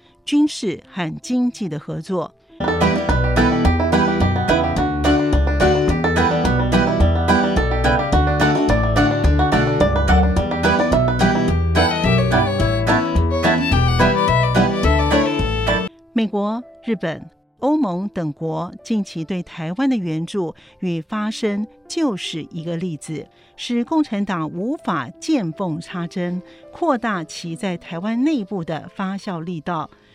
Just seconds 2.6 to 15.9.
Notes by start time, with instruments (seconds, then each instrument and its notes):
Already playing: upright bass E2, steel-string acoustic guitar E2, five-string banjo G3
2.64 five-string banjo A4 B4
2.80 steel-string acoustic guitar E3 G3 B3 E4, mandolin B3 E4 B4 G5, five-string banjo G4
2.96 five-string banjo G3, steel-string acoustic guitar B3 E4
3.09 upright bass B1, steel-string acoustic guitar B2, five-string banjo B4
3.24 five-string banjo G4
3.36 steel-string acoustic guitar E3 G3 B3 E4, mandolin B3 E4 B4 G5, five-string banjo A4
3.52 five-string banjo G4
3.65 upright bass E2, steel-string acoustic guitar E2, five-string banjo G4
3.80 five-string banjo E4
3.92 steel-string acoustic guitar E3 G3 B3 E4, mandolin B3 E4 B4 G5, five-string banjo B4
4.08 five-string banjo G4
4.20 upright bass F#2, steel-string acoustic guitar B2, five-string banjo G4
4.36 five-string banjo B3
4.48 upright bass E2, steel-string acoustic guitar C#3, mandolin B3 E4 B4 G5, five-string banjo E4
4.64 five-string banjo G4
4.76 upright bass D2, steel-string acoustic guitar D3, five-string banjo F#4
5.04 steel-string acoustic guitar D3 A3 D4 F#4, mandolin A3 F#4 D5 F#5, five-string banjo D4
5.19 five-string banjo D4
5.32 upright bass C#2, steel-string acoustic guitar A2, five-string banjo D4
5.47 five-string banjo D4
5.60 upright bass D2, steel-string acoustic guitar D3 A3 D4 F#4, mandolin A3 F#4 D5 F#5, five-string banjo D4
5.75 five-string banjo D4
5.88 upright bass E2, steel-string acoustic guitar E2, five-string banjo G4
6.04 five-string banjo A4
6.16 steel-string acoustic guitar E3 G3 B3 E4, mandolin B3 E4 B4 G5, five-string banjo B3
6.31 five-string banjo G3
6.44 upright bass B1, steel-string acoustic guitar B2, five-string banjo B4
6.59 five-string banjo G3
6.72 steel-string acoustic guitar E3 G3 B3 E4, mandolin B3 E4 B4 G5, five-string banjo G4
6.87 five-string banjo E4
7.00 upright bass E2, steel-string acoustic guitar E2, five-string banjo G3
7.15 five-string banjo B3
7.28 steel-string acoustic guitar E3 G3 B3 E4, mandolin B3 E4 B4 G5, five-string banjo B4
7.43 five-string banjo G3
7.56 upright bass B1, steel-string acoustic guitar B2, five-string banjo A4
7.71 five-string banjo G4
7.84 steel-string acoustic guitar C#3, five-string banjo G3, mandolin B3 E4 B4 G5
7.99 five-string banjo G4
8.12 upright bass D2, steel-string acoustic guitar D3, five-string banjo F#4
8.27 five-string banjo D4
8.40 steel-string acoustic guitar D3 A3 D4 F#4, mandolin A3 F#4 D5 F#5, five-string banjo A4
8.55 five-string banjo A3, steel-string acoustic guitar D4 F#4
8.68 upright bass A1, steel-string acoustic guitar A2, five-string banjo D5
8.83 five-string banjo A3
8.96 steel-string acoustic guitar D3 A3 D4 F#4, mandolin A3 F#4 D5 F#5, five-string banjo D4
9.11 five-string banjo D4
9.24 upright bass D2, steel-string acoustic guitar D3, five-string banjo D4
9.39 five-string banjo F#4
9.52 upright bass B1, steel-string acoustic guitar D3 A3 D4 F#4, mandolin A3 F#4 D5 F#5, five-string banjo A4
9.67 five-string banjo D4
9.80 upright bass C#2, steel-string acoustic guitar G2, five-string banjo D5
9.96 five-string banjo B4
10.08 upright bass D2, steel-string acoustic guitar F#2, mandolin A3 F#4 D5 F#5, five-string banjo A4
10.23 five-string banjo D4
10.36 upright bass E2, steel-string acoustic guitar E2, five-string banjo G3
10.51 five-string banjo G4
10.63 steel-string acoustic guitar E3 G3 B3 E4, mandolin B3 E4 B4 G5, five-string banjo B4
10.79 steel-string acoustic guitar B3 E4, five-string banjo D5
10.91 upright bass B1, steel-string acoustic guitar B2, five-string banjo E5
11.08 five-string banjo B4
11.19 steel-string acoustic guitar E3 G3 B3 E4, mandolin B3 E4 B4 G5, five-string banjo G4
11.35 five-string banjo E4
11.48 steel-string acoustic guitar E2, upright bass E2, resonator guitar played with a steel bar G4
11.75 steel-string acoustic guitar E3 G3 B3 E4, five-string banjo G3 B3 E4, mandolin B3 E4 B4 G5, resonator guitar played with a steel bar A4, fiddle F#5
11.91 fiddle D#5
12.03 upright bass B1, steel-string acoustic guitar F#2, resonator guitar played with a steel bar G4, fiddle E5
12.18 fiddle C#5
12.31 steel-string acoustic guitar G2, five-string banjo G3 B3 E4, mandolin B3 E4 B4 G5, fiddle D5
12.47 fiddle C#5
12.59 upright bass A1, steel-string acoustic guitar A2, resonator guitar played with a steel bar E4
12.87 steel-string acoustic guitar E3 B3 C#4 E4, five-string banjo A3 B3 E4, mandolin B3 E4 C#5 A5, resonator guitar played with a steel bar E4
13.15 upright bass E2, steel-string acoustic guitar E2
13.31 fiddle C#5
13.43 steel-string acoustic guitar E3 B3 C#4 E4, five-string banjo A3 B3 E4, mandolin B3 E4 C#5 A5, fiddle E5
13.58 steel-string acoustic guitar C#4 E4, fiddle A5
13.71 upright bass E1, steel-string acoustic guitar E2, resonator guitar played with a steel bar G4, fiddle G5
13.87 fiddle F#5
13.99 steel-string acoustic guitar E3 G3 B3 E4, five-string banjo G3 B3 E4, mandolin B3 E4 B4 G5, resonator guitar played with a steel bar B4, fiddle E5
14.15 fiddle D5
14.27 upright bass B1, steel-string acoustic guitar B2, fiddle E5
14.43 fiddle D5
14.55 steel-string acoustic guitar E3 G3 B3 E4, five-string banjo G3 B3 E4, mandolin B3 E4 B4 G5, fiddle B4
14.71 fiddle D5
14.83 upright bass D2, steel-string acoustic guitar D3, resonator guitar played with a steel bar A4, fiddle E5
14.99 fiddle D5
15.10 steel-string acoustic guitar D3 A3 D4 E4, mandolin A3 E4 D5 A5, five-string banjo A3 D4, fiddle C#5
15.26 fiddle A4
15.39 upright bass A1, steel-string acoustic guitar G2
15.66 steel-string acoustic guitar F#2, mandolin A3 E4 D5 A5, five-string banjo A3 D4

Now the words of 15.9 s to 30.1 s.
美国、日本、欧盟等国近期对台湾的援助与发声，就是一个例子，使共产党无法见缝插针，扩大其在台湾内部的发酵力道。